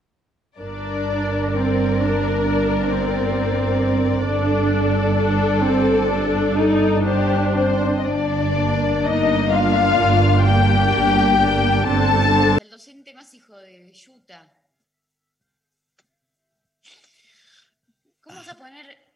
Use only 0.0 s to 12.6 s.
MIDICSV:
0, 0, Header, 1, 6, 480
1, 0, Start_track
1, 0, Key_signature, -2, "minor"
1, 0, Tempo, 966184
1, 302, Time_signature, 4, 2, 24, 8
1, 778, Tempo, 904977
1, 3178, Tempo, 983607
1, 4618, Tempo, 933126
1, 6441, End_track
2, 0, Start_track
2, 0, Title_t, "Violin section"
2, 0, Program_c, 0, 48
2, 298, Note_on_c, 0, 74, 34
2, 758, Note_off_c, 0, 74, 0
2, 774, Note_on_c, 0, 74, 36
2, 3626, Note_off_c, 0, 74, 0
2, 3645, Note_on_c, 0, 72, 39
2, 3884, Note_off_c, 0, 72, 0
2, 3890, Note_on_c, 0, 72, 46
2, 4087, Note_off_c, 0, 72, 0
2, 4105, Note_on_c, 0, 75, 27
2, 4138, Note_on_c, 0, 74, 45
2, 4140, Note_off_c, 0, 75, 0
2, 4617, Note_off_c, 0, 74, 0
2, 4621, Note_on_c, 0, 75, 52
2, 4858, Note_on_c, 0, 77, 56
2, 4866, Note_off_c, 0, 75, 0
2, 5343, Note_on_c, 0, 79, 59
2, 5344, Note_off_c, 0, 77, 0
2, 6051, Note_off_c, 0, 79, 0
2, 6072, Note_on_c, 0, 81, 62
2, 6441, Note_off_c, 0, 81, 0
2, 6441, End_track
3, 0, Start_track
3, 0, Title_t, "Violin section"
3, 0, Program_c, 1, 48
3, 304, Note_on_c, 1, 70, 34
3, 2189, Note_off_c, 1, 70, 0
3, 2216, Note_on_c, 1, 69, 46
3, 3651, Note_on_c, 1, 67, 38
3, 3652, Note_off_c, 1, 69, 0
3, 3891, Note_off_c, 1, 67, 0
3, 3898, Note_on_c, 1, 60, 41
3, 4124, Note_off_c, 1, 60, 0
3, 4137, Note_on_c, 1, 62, 38
3, 4615, Note_on_c, 1, 63, 47
3, 4617, Note_off_c, 1, 62, 0
3, 4862, Note_off_c, 1, 63, 0
3, 4865, Note_on_c, 1, 65, 49
3, 5348, Note_off_c, 1, 65, 0
3, 5351, Note_on_c, 1, 67, 47
3, 6065, Note_on_c, 1, 69, 53
3, 6069, Note_off_c, 1, 67, 0
3, 6441, Note_off_c, 1, 69, 0
3, 6441, End_track
4, 0, Start_track
4, 0, Title_t, "Viola section"
4, 0, Program_c, 2, 48
4, 297, Note_on_c, 2, 62, 36
4, 757, Note_off_c, 2, 62, 0
4, 773, Note_on_c, 2, 60, 35
4, 1016, Note_on_c, 2, 62, 36
4, 1018, Note_off_c, 2, 60, 0
4, 1242, Note_off_c, 2, 62, 0
4, 1248, Note_on_c, 2, 62, 36
4, 1485, Note_off_c, 2, 62, 0
4, 1491, Note_on_c, 2, 60, 42
4, 2204, Note_on_c, 2, 62, 45
4, 2207, Note_off_c, 2, 60, 0
4, 2674, Note_off_c, 2, 62, 0
4, 2686, Note_on_c, 2, 62, 48
4, 2927, Note_off_c, 2, 62, 0
4, 2937, Note_on_c, 2, 60, 48
4, 3179, Note_on_c, 2, 62, 45
4, 3181, Note_off_c, 2, 60, 0
4, 3407, Note_off_c, 2, 62, 0
4, 3415, Note_on_c, 2, 63, 49
4, 3650, Note_off_c, 2, 63, 0
4, 3653, Note_on_c, 2, 62, 44
4, 4033, Note_off_c, 2, 62, 0
4, 4378, Note_on_c, 2, 62, 35
4, 4379, Note_on_c, 2, 58, 35
4, 4854, Note_off_c, 2, 58, 0
4, 4854, Note_off_c, 2, 62, 0
4, 4860, Note_on_c, 2, 58, 36
4, 4862, Note_on_c, 2, 62, 40
4, 5336, Note_off_c, 2, 58, 0
4, 5336, Note_off_c, 2, 62, 0
4, 5345, Note_on_c, 2, 58, 39
4, 5345, Note_on_c, 2, 62, 38
4, 5819, Note_off_c, 2, 58, 0
4, 5820, Note_off_c, 2, 62, 0
4, 5825, Note_on_c, 2, 58, 39
4, 5827, Note_on_c, 2, 62, 40
4, 6059, Note_off_c, 2, 58, 0
4, 6060, Note_off_c, 2, 62, 0
4, 6064, Note_on_c, 2, 60, 39
4, 6066, Note_on_c, 2, 62, 37
4, 6292, Note_off_c, 2, 60, 0
4, 6294, Note_off_c, 2, 62, 0
4, 6299, Note_on_c, 2, 60, 38
4, 6300, Note_on_c, 2, 62, 38
4, 6441, Note_off_c, 2, 60, 0
4, 6441, Note_off_c, 2, 62, 0
4, 6441, End_track
5, 0, Start_track
5, 0, Title_t, "Cello section"
5, 0, Program_c, 3, 48
5, 301, Note_on_c, 3, 43, 34
5, 2187, Note_off_c, 3, 43, 0
5, 2209, Note_on_c, 3, 43, 45
5, 4019, Note_off_c, 3, 43, 0
5, 4140, Note_on_c, 3, 43, 45
5, 4562, Note_off_c, 3, 43, 0
5, 4619, Note_on_c, 3, 43, 44
5, 5049, Note_off_c, 3, 43, 0
5, 5102, Note_on_c, 3, 43, 41
5, 5532, Note_off_c, 3, 43, 0
5, 5587, Note_on_c, 3, 43, 45
5, 6010, Note_off_c, 3, 43, 0
5, 6064, Note_on_c, 3, 43, 51
5, 6441, Note_off_c, 3, 43, 0
5, 6441, End_track
6, 0, Start_track
6, 0, Title_t, "Double bass section"
6, 0, Program_c, 4, 48
6, 303, Note_on_c, 4, 31, 36
6, 2189, Note_off_c, 4, 31, 0
6, 2205, Note_on_c, 4, 31, 46
6, 4017, Note_off_c, 4, 31, 0
6, 4138, Note_on_c, 4, 31, 43
6, 4561, Note_off_c, 4, 31, 0
6, 4621, Note_on_c, 4, 31, 39
6, 5050, Note_off_c, 4, 31, 0
6, 5103, Note_on_c, 4, 31, 50
6, 5532, Note_off_c, 4, 31, 0
6, 5592, Note_on_c, 4, 31, 45
6, 6013, Note_off_c, 4, 31, 0
6, 6067, Note_on_c, 4, 31, 46
6, 6441, Note_off_c, 4, 31, 0
6, 6441, End_track
0, 0, End_of_file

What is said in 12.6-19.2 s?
el docente más hijo de Yuta. ¿Cómo vas a poner